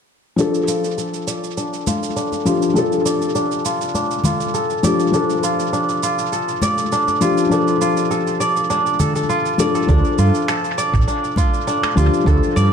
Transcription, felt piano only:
0.36 2.42 F3 medium
0.36 2.43 D4 medium
0.40 2.44 A4 medium
2.45 2.68 F3 medium
2.45 2.68 D4 medium
2.45 2.69 G4 medium
2.74 4.79 F3 medium
2.74 4.80 D4 medium
2.74 4.81 A4 medium
4.83 5.05 F3 medium
4.83 5.06 D4 medium
4.83 5.06 G4 medium
5.12 7.17 F3 medium
5.12 7.18 D4 medium
5.16 7.19 A4 medium
7.21 7.43 F3 medium
7.21 7.43 D4 medium
7.21 7.44 G4 medium
7.49 9.55 F3 medium
7.49 9.56 D4 medium
7.49 9.57 A4 medium
9.58 9.85 F3 medium
9.58 9.85 D4 medium
9.58 9.86 A4 medium
9.87 11.93 F3 medium
9.87 11.93 D4 medium
9.91 11.95 A4 medium
11.96 12.18 F3 medium
11.96 12.18 D4 medium
11.96 12.19 G4 medium
12.24 12.72 F3 medium
12.24 12.72 D4 medium
12.24 12.72 A4 medium

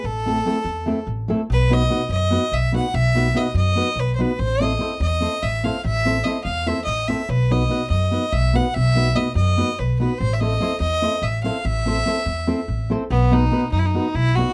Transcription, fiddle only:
0.05 1.07 A4 loud
1.52 1.75 B4 loud
1.73 2.11 D#5 loud
2.12 2.55 D#5 loud
2.54 2.75 E5 medium
2.76 2.96 F#5 medium
2.95 3.39 E5 loud
3.37 3.56 D#5 medium
3.57 4.01 D#5 loud
4.00 4.15 B4 loud
4.16 4.22 C5 medium
4.21 4.41 B4 medium
4.39 4.63 C5 loud
4.62 5.00 D#5 medium
5.02 5.44 D#5 loud
5.43 5.66 E5 medium
5.64 5.84 F5 medium
5.85 6.25 E5 loud
6.24 6.43 D#5 medium
6.44 6.69 F5 medium
6.67 6.84 E5 medium
6.85 7.09 D#5 loud
7.08 7.31 E5 medium
7.30 7.53 B4 medium
7.51 7.89 D#5 medium
7.90 8.34 D#5 medium
8.33 8.57 E5 loud
8.55 8.76 F#5 medium
8.75 9.17 E5 loud
9.16 9.35 D#5 loud
9.35 9.80 D#5 loud
9.79 9.99 B4 medium
9.99 10.20 B4 medium
10.18 10.35 C5 loud
10.33 10.42 E5 medium
10.40 10.80 D#5 medium
10.80 11.24 D#5 loud
11.23 11.43 E5 medium
11.43 11.67 F5 medium
11.65 12.91 E5 loud
13.11 13.34 B3 loud
13.33 13.71 D#4 loud
13.72 13.81 D#4 medium
13.79 13.87 E4 medium
13.86 14.16 D#4 medium
14.15 14.37 E4 loud
14.35 14.53 F#4 medium

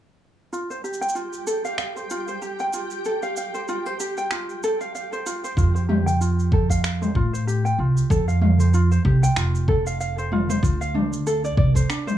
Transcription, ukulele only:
0.53 0.68 F4 medium
0.70 0.83 C5 medium
0.84 1.01 G4 medium
1.01 1.14 G5 medium
1.15 1.46 F4 medium
1.47 1.63 A4 medium
1.65 1.77 F5 medium
1.78 1.94 F5 medium
1.96 2.09 C5 medium
2.11 2.26 F4 medium
2.28 2.41 C5 medium
2.42 2.59 G4 medium
2.60 2.72 G5 medium
2.73 3.04 F4 medium
3.06 3.21 A4 medium
3.23 3.35 F5 medium
3.37 3.53 F5 medium
3.54 3.67 C5 medium
3.69 3.84 F4 loud
3.86 3.99 C5 medium
4.00 4.17 G4 medium
4.18 4.30 G5 medium
4.32 4.62 F4 medium
4.64 4.79 A4 loud
4.81 4.93 F5 medium
4.95 5.11 F5 medium
5.13 5.25 C5 medium
5.26 5.42 F4 medium
5.44 5.57 C5 medium
5.57 5.73 F4 medium
5.75 5.88 C5 medium
5.89 6.06 G4 medium
6.06 6.19 G5 medium
6.21 6.51 F4 medium
6.53 6.69 A4 medium
6.70 6.83 F5 medium
6.84 7.00 F5 medium
7.02 7.14 C5 medium
7.16 7.32 F4 medium
7.33 7.46 C5 medium
7.47 7.64 G4 medium
7.65 7.77 G5 medium
7.79 8.09 F4 medium
8.11 8.26 A4 medium
8.28 8.40 F5 medium
8.42 8.58 F5 medium
8.60 8.72 C5 medium
8.74 8.90 F4 medium
8.91 9.04 C5 medium
9.05 9.22 G4 medium
9.23 9.35 G5 medium
9.37 9.67 F4 medium
9.68 9.84 A4 medium
9.87 9.99 F5 medium
10.00 10.16 F5 medium
10.18 10.30 C5 medium
10.32 10.48 F4 medium
10.50 10.62 C5 medium
10.63 10.80 F4 medium
10.81 10.93 F5 medium
10.95 11.25 D4 medium
11.27 11.42 A4 medium
11.44 11.57 D5 medium
11.58 11.74 D5 medium
11.76 11.88 C5 medium
11.89 12.05 D4 loud
12.07 12.17 C5 medium

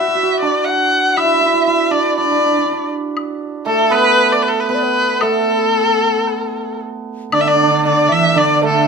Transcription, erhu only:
0.00 0.40 E5 medium
0.40 0.66 D5 medium
0.64 1.19 F#5 medium
1.17 1.66 E5 medium
1.67 1.93 E5 medium
1.92 2.17 D5 medium
2.18 2.89 D5 medium
3.67 3.93 A4 medium
3.92 4.34 B4 loud
4.32 4.44 D5 medium
4.42 4.50 B4 medium
4.48 4.62 A4 medium
4.60 4.68 B4 medium
4.68 5.23 B4 medium
5.21 6.81 A4 medium
7.33 7.43 D5 medium
7.41 7.49 E5 medium
7.48 7.85 D5 medium
7.87 8.14 D5 medium
8.12 8.40 E5 medium
8.38 8.63 D5 medium
8.67 8.88 A4 medium

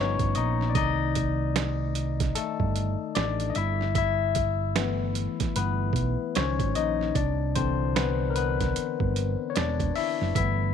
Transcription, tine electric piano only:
0.00 0.71 F3 medium
0.00 0.72 B3 medium
0.00 0.33 C#4 medium
0.00 0.36 D#4 medium
0.00 0.36 C#5 loud
0.35 0.68 D#4 medium
0.35 0.71 D#5 medium
0.70 0.75 D5 medium
0.75 1.91 D#3 medium
0.75 1.92 A3 soft
0.75 2.32 D#4 medium
0.75 1.92 D5 medium
0.75 2.40 D#5 loud
2.35 3.12 A3 medium
2.35 3.18 A4 medium
3.15 3.48 D4 medium
3.15 3.51 D5 loud
3.50 3.55 D#5 medium
3.56 3.94 E4 medium
3.56 3.95 E5 loud
3.96 5.52 E4 medium
3.96 5.51 E5 loud
4.76 5.33 E3 medium
4.76 5.33 A3 soft
4.76 5.33 B3 medium
5.56 6.32 B3 medium
5.56 6.32 B4 medium
6.36 6.92 D#3 medium
6.36 6.93 F3 soft
6.36 6.74 C#4 medium
6.36 6.93 C5 medium
6.36 6.77 C#5 medium
6.76 7.14 D#4 medium
6.76 7.17 D#5 medium
7.15 7.53 D4 medium
7.15 7.52 D5 medium
7.55 8.72 D3 medium
7.55 8.72 E3 soft
7.55 7.94 C4 medium
7.55 8.72 D4 medium
7.55 7.96 C5 medium
7.96 8.29 B3 medium
7.96 8.31 B4 medium
8.30 8.35 A#4 medium
8.36 9.47 B3 medium
8.36 9.53 B4 medium
9.50 9.55 C#5 medium
9.55 9.94 D4 medium
9.55 9.96 D5 medium
9.96 10.15 E4 medium
9.96 10.13 E5 loud
10.36 10.74 E3 medium
10.36 10.74 A3 soft
10.36 10.74 B3 medium
10.36 10.74 E4 medium
10.36 10.74 E5 medium

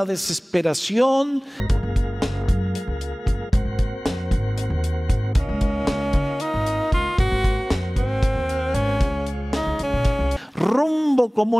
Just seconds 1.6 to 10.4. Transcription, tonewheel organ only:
1.69 3.49 G#3 medium
1.69 3.49 A#3 medium
1.69 3.49 F4 medium
3.52 5.32 A#3 medium
3.52 5.33 C4 medium
3.52 5.33 F#4 medium
5.36 7.15 A#3 medium
5.36 7.16 D#4 medium
5.36 7.16 F4 medium
7.19 8.98 A#3 medium
7.19 8.98 C4 medium
7.19 8.99 F#4 medium
8.50 8.74 F5 medium
8.75 9.00 G#5 medium
9.00 10.37 G#3 medium
9.00 10.37 C#4 soft
9.00 10.37 F4 medium

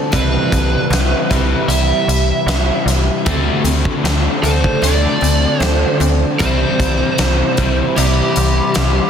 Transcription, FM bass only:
0.13 0.37 C2 medium
0.53 0.76 C2 medium
0.90 1.14 C2 medium
1.31 1.55 C2 loud
1.68 1.92 C2 medium
2.08 2.32 C2 medium
2.46 2.71 C2 medium
2.86 3.10 C2 medium
3.26 3.50 D2 medium
3.64 3.89 D2 medium
4.04 4.28 D2 medium
4.43 4.67 D2 medium
4.82 5.07 D2 medium
5.22 5.46 D2 medium
5.60 5.85 D2 loud
6.00 6.24 D2 loud
6.41 6.65 C2 loud
6.79 7.03 C2 medium
7.19 7.43 C2 loud
7.58 7.82 C2 loud
7.97 8.21 C2 loud
8.37 8.61 C2 medium
8.77 9.00 C2 medium

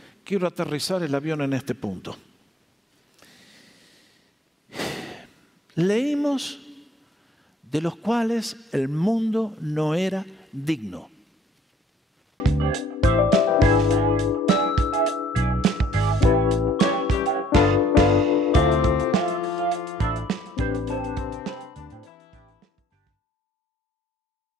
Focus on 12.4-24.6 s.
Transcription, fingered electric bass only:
12.46 12.68 D2 loud
13.04 13.26 A1 medium
13.62 14.28 G#1 medium
15.36 15.58 B1 medium
15.94 16.16 G#1 medium
16.23 16.67 A1 loud
17.55 17.74 G1 medium
17.97 18.17 G1 medium
18.55 18.99 D2 loud
20.00 20.23 A1 medium
20.59 21.37 A1 loud
21.76 21.88 D2 medium
21.92 22.01 A2 medium
22.33 22.55 A1 medium
22.92 23.14 G1 medium

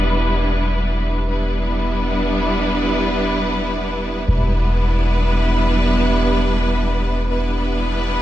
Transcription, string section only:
0.00 1.27 G3 medium
0.00 1.27 B3 medium
0.00 1.26 D4 medium
0.00 1.27 E4 medium
0.00 1.27 B4 medium
1.28 4.26 G3 medium
1.28 4.26 B3 medium
1.28 4.26 D4 medium
1.28 4.26 E4 medium
1.28 4.26 B4 medium
4.28 7.27 G3 medium
4.28 7.26 B3 medium
4.28 7.26 D4 medium
4.28 7.26 E4 medium
4.28 7.26 B4 medium
7.28 8.21 G3 medium
7.28 8.21 B3 medium
7.28 8.21 D4 medium
7.28 8.21 E4 medium
7.28 8.21 B4 medium

